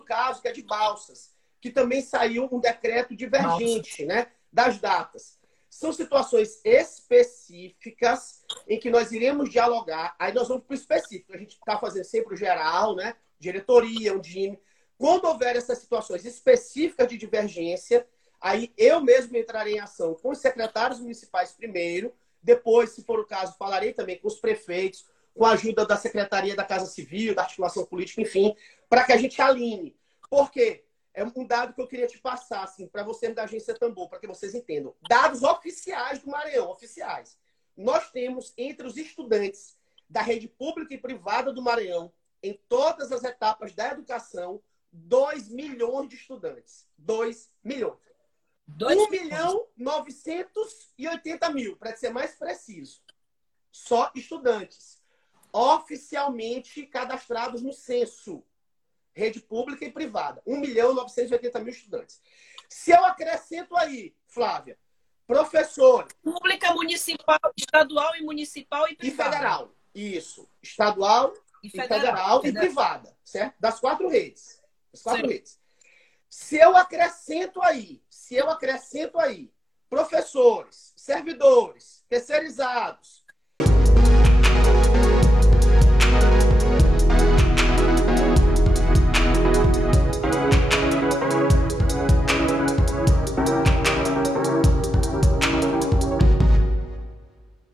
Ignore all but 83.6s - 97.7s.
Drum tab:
HH |x-x-x-x-x-x-x-x-|x-x-x-x-x-x-x-x-|x-x-x-x-x-x-x-x-|x-x-x-x-x-x-x-x-|
CP |------x-x-------|--------x-------|------x-x-------|--------x-------|
BD |o-----o---------|o--o--o------o--|o-----o---------|o--o--o------o--|

HH |x-x-x-x-x-x-x-x-|x-x-x-x-x-x-x-x-|x-x-x-x-x-x-x-x-|x-x-x-x-x-x-x-x-|
CP |------x-x-------|--------x-------|------x-x-------|--------x-------|
BD |o-----o---------|o--o--o------o--|o-----o---------|o--o--o------o--|

HH |----------------|
CP |----------------|
BD |o-o-------------|